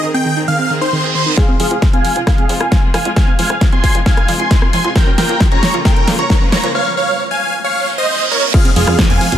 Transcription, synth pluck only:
0.03 D#3
0.14 C4
0.26 D#3
0.37 D#4
0.48 D#3
0.59 C4
0.70 D#3
0.81 D#4
0.93 D#3
1.04 C4
1.15 D#3
1.26 D#4
1.49 C4
1.60 F3
1.71 F4
1.82 F3
1.93 C4
2.05 F3
2.16 F4
2.27 F3
2.38 C4
2.49 F3
2.61 F4
2.72 F3
2.83 C4
2.94 F3
3.05 F4
3.17 F3
3.28 C4
3.39 F3
3.50 F4
3.61 F3
3.73 C4
3.84 F3
3.95 F4
4.06 F3
4.17 C4
4.28 F3
4.40 F4
4.51 F3
4.62 C4
4.73 F3
4.84 F4
4.96 F3
5.07 C#4
5.18 F3
5.29 F4
5.40 F3
5.52 C#4
5.63 F3
5.74 F4
5.96 C#4
6.08 F3
6.19 F4
6.30 F3
6.41 C#4
6.52 F3
6.64 F4
8.54 F3
8.65 C4
8.76 F3
8.87 F4
8.99 F3
9.10 C4
9.21 F3
9.32 F4

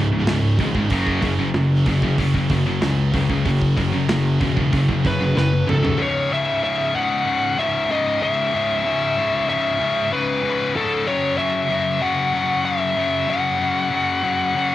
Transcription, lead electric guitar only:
5.07 B4
5.38 B4
5.70 A4
6.02 C#5
6.33 E5
6.64 E5
6.95 F#5
7.59 E5
7.91 D#5
8.23 E5
9.49 E5
10.13 B4
10.76 A4
11.07 C#5
11.38 E5
12.02 F#5
12.65 E5
13.30 F#5

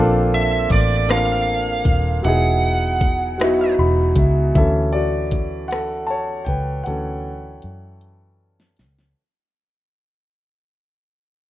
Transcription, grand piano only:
Already playing: A#3 C4 D4 F4 A4
1.08 A#3 C4 D4 F4
1.13 A#4
2.22 F#3 B3 D#4
2.27 E4 G#4
3.38 F#3 B3 D#4
3.42 E4 F#4
3.79 B5
4.18 E5
4.55 E3 F#3 C#4 A4 E5
4.93 F#4 D5
5.68 A4 F#5
6.07 C#5 A5
6.45 B4 G5
6.84 E3 F#3 C#4 A4 F#5

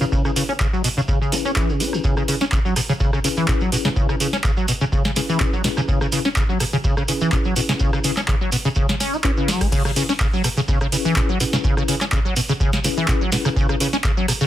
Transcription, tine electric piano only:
Already playing: C#4 E4 G#4 B4
0.36 C#4 E4 G#4 B4
1.32 C#4 E4 G#4 B4
1.56 C#4 E4 G#4 B4
1.80 C#4 E4 G#4 B4
2.28 C#4 E4 G#4 B4
3.24 C#4 E4 G#4 B4
3.48 C#4 E4 G#4 B4
3.72 C#4 E4 G#4 B4
4.20 C#4 E4 G#4 B4
5.16 C#4 E4 G#4 B4
5.40 C#4 E4 G#4 B4
5.64 C#4 E4 G#4 B4
6.12 C#4 E4 G#4 B4
7.08 C#4 E4 G#4 B4
7.32 C#4 E4 G#4 B4
7.56 C#4 E4 G#4 B4
8.04 C#4 E4 G#4 B4
9.24 C#4 E4 G#4 B4
9.37 C#4 E4 G#4 B4
9.96 C#4 E4 G#4 B4
10.92 C#4 E4 G#4 B4
11.16 C#4 E4 G#4 B4
11.40 C#4 E4 G#4 B4
11.88 C#4 E4 G#4 B4
12.84 C#4 E4 G#4 B4
13.08 C#4 E4 G#4 B4
13.32 C#4 E4 G#4 B4
13.80 C#4 E4 G#4 B4

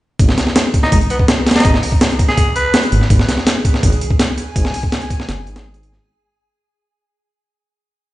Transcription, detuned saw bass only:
0.19 G#1
0.92 G#1
1.65 G#1
2.92 G#1
3.10 G#1
3.83 G#1
4.56 G#1
5.29 F#1
5.47 G#1
5.56 G#1

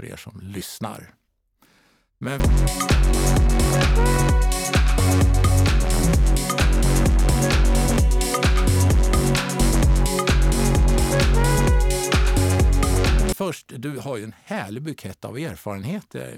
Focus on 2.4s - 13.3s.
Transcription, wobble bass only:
2.44 F#1
2.90 F#1
3.13 F#1
3.36 F#1
3.83 F#1
4.19 F#1
4.98 F#2
5.21 F#2
5.67 F#1
5.80 E1
6.03 A1
6.13 F#1
6.60 F#1
6.83 F#1
7.06 F#1
7.52 F#1
7.88 F#1
8.67 F#2
8.90 F#1
9.60 F#1
9.73 F#1
9.83 F#1
10.29 F#1
10.52 F#1
10.75 F#1
11.21 F#1
11.57 F#1
12.36 F#2
12.60 F#2
13.06 F#1
13.19 E1

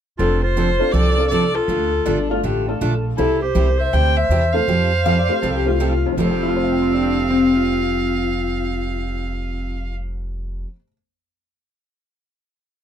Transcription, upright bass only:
0.19 F1
0.93 C2
1.68 D2
2.07 G1
2.44 A1
2.81 A#1
3.19 C2
3.55 C2
3.93 D2
4.29 E2
4.68 F2
5.43 C2
6.17 F1

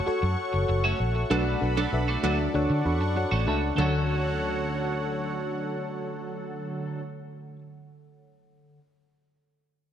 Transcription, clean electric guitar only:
0.07 muted clean electric guitar stroke
0.22 muted clean electric guitar stroke
0.53 muted clean electric guitar stroke
0.69 muted clean electric guitar stroke
0.84 A3 C#4 F#4
1.00 muted clean electric guitar stroke
1.15 muted clean electric guitar stroke
1.31 A3 D4 F#4
1.62 muted clean electric guitar stroke
1.77 A3 D4 F#4
1.93 muted clean electric guitar stroke
2.08 A3 D4 F#4
2.23 A3 D4 F#4
2.39 muted clean electric guitar stroke
2.55 muted clean electric guitar stroke
2.70 muted clean electric guitar stroke
3.01 muted clean electric guitar stroke
3.16 muted clean electric guitar stroke
3.31 A3 C#4 F#4
3.47 A3 C#4 F#4
3.77 A3 C#4
3.82 F#4

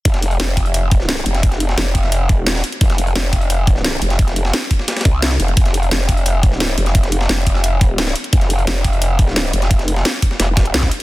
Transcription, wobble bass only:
0.05 F1
0.40 F1
1.26 F1
1.78 F1
2.38 E1
2.81 F1
3.16 F1
4.02 F1
5.05 C2
5.40 F1
5.57 F1
5.91 F1
6.78 F1
7.29 F1
8.33 F1
8.67 F1
9.53 F1
10.40 F1
10.74 C2

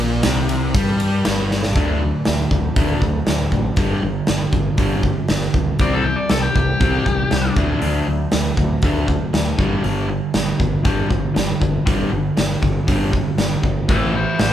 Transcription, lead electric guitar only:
5.81 D5
5.93 A4
6.04 G4
6.16 D5
6.30 A4
6.43 G4
6.56 G4
13.90 E4 C5
14.15 E4 C5
14.40 E4 C5

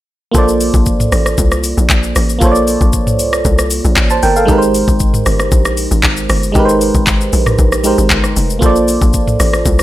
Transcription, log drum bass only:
0.35 A#1
0.74 A#1
1.12 A1
1.38 C2
1.77 A#1
1.90 A#1
2.16 A1
2.42 A#1
2.81 A#1
3.19 C2
3.45 C2
3.85 A#1
3.97 A1
4.23 G1
4.48 G#1
4.88 G#1
5.26 G1
5.52 A#1
5.91 G#1
6.03 G#1
6.30 G1
6.55 G#1
6.95 G#1
7.33 A#1
7.59 A#1
7.98 G#1
8.10 G1
8.36 F1
8.62 A#1
9.02 A#1
9.40 A1
9.66 C2

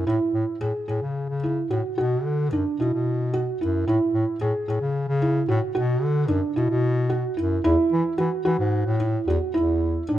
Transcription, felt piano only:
0.07 E4
0.61 G#4
0.88 G#4
1.43 E4
1.70 F#4
1.98 F#4
2.53 D4
2.80 E4
3.33 F#4
3.61 E4
3.88 E4
4.41 G#4
4.68 G#4
5.22 E4
5.48 F#4
5.75 F#4
6.28 D4
6.56 E4
7.10 F#4
7.37 E4
7.64 E4
8.18 F#4
8.45 F#4
9.00 E4
9.28 F#4
9.54 E4
10.09 D4

